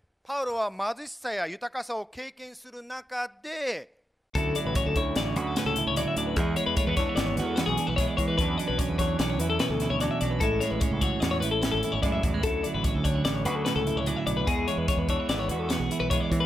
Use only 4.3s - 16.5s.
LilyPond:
<<
  \new Staff \with { instrumentName = "Clean electric guitar" } { \time 5/4 \key d \lydian \tempo 4 = 148 a'8 d''16 b'16 cis''16 a'16 cis''8 d''16 cis''16 b'16 a'16 b'16 a'8 cis''16 d''16 e''16 d''16 b'16 | gis'8 cis''16 b'16 cis''16 b'16 cis''8 d''16 cis''16 b'16 a'16 b'16 gis'8 b'16 cis''16 d''16 cis''16 b'16 | b'8 d''16 b'16 cis''16 b'16 cis''8 d''16 cis''16 b'16 a'16 b'16 a'8 cis''16 d''16 e''16 d''16 b'16 | a'8 cis''16 b'16 cis''16 a'16 cis''8 d''16 cis''16 b'16 a'16 b'16 a'8 cis''16 d''16 e''16 d''16 b'16 |
a'8 d''16 b'16 cis''16 a'16 cis''8 d''16 cis''16 b'16 a'16 b'16 a'8 cis''16 d''16 e''16 d''16 b'16 | gis'8 cis''16 b'16 cis''16 b'16 cis''8 d''16 cis''16 b'16 a'16 b'16 gis'8 b'16 cis''16 d''16 cis''16 b'16 | }
  \new Staff \with { instrumentName = "Clean electric guitar" } { \time 5/4 \key d \lydian << { <fis cis' e'>8 fis8 cis'8 e'8 cis'8 fis'8 cis'8 e'8 <fis cis' e'>8 fis8 | <gis b e'>8 gis8 a16 b16 d'16 e'16 b8 fis'8 b8 d'16 e'16 <gis b e'>8 gis8 | <fis cis' d'>8 fis8 cis'8 d'8 cis'8 e'8 cis'8 e'8 <fis cis' d'>8 fis8 | <gis cis' e'>8 gis8 cis'8 fis'8 cis'8 e'8 cis'8 e'8 <gis cis' e'>8 fis16 gis16 |
<fis cis' e'>8 fis8 cis'8 d'16 e'16 cis'8 fis'8 cis'8 e'8 <fis cis' e'>8 fis8 | <gis b e'>8 gis8 b8 d'16 e'16 b8 fis'8 b8 e'8 <gis b e'>8 gis8 | } \\ { d,4. d4. a,4 d,4 | e,4. e4. e,4 e,4 | e,4. e4. b,4 e,4 | a,4. e4. e,4 a,4 |
d,4. d4. a,4 d,4 | e,4. e4. e,4 e,4 | } >> }
  \new Staff \with { instrumentName = "Fingered electric bass" } { \clef bass \time 5/4 \key d \lydian d,8 r16 a,,8 d,8. a,,8 d,8 r16 cis,8 cis,8 r16 d,8 | e,8 r16 e,16 r16 e,8 r16 gis,,8 e,8. b,,16 r16 b,,8 r16 e8 | e,8 r16 b,,8 e,8. b,,8 e,8 r16 d,8 d,8 r16 b,,8 | a,,8 r16 a,,16 r16 cis,8 r16 e,8 a,,8. gis,,16 r16 gis,,16 fis,8 e,8 |
d,8 r16 a,,8 d,8. a,,8 d,8 r16 cis,8 cis,8 r16 b,,8 | e,8 r16 e,16 r16 e,8 r16 gis,,8 e,8. b,,16 r16 b,,8 r16 e8 | }
  \new DrumStaff \with { instrumentName = "Drums" } \drummode { \time 5/4 <hh bd>8 hh8 <hh bd>8 <hh bd>8 <hh sn>8 hh8 <hh sn>8 hh8 hh8 hh8 | <hh bd>8 hh8 <hh bd>8 <hh bd sn>8 <hh sn>8 <hh sn>8 <hh sn>8 hh8 <hh bd>8 <hh bd>8 | <hh bd>8 hh8 <hh bd>8 <hh bd sn>8 <hh sn>8 hh8 <hh sn>8 <hh sn>8 <hh sn>8 <hh sn>8 | <hh bd>8 <hh sn>8 <hh bd>8 <hh bd>8 <hh sn>8 hh8 <hh sn>8 hh8 <hh bd sn>8 <hh bd>8 |
<hh bd>8 hh8 <hh bd>8 <hh bd>8 <hh sn>8 hh8 <hh sn>8 hh8 hh8 hh8 | <hh bd>8 hh8 <hh bd sn>8 <hh bd>8 <hh sn>8 hh8 <hh sn>8 hh8 <hh bd>8 <hh bd>8 | }
>>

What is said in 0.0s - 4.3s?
パウロは貧しさや豊かさを経験する中で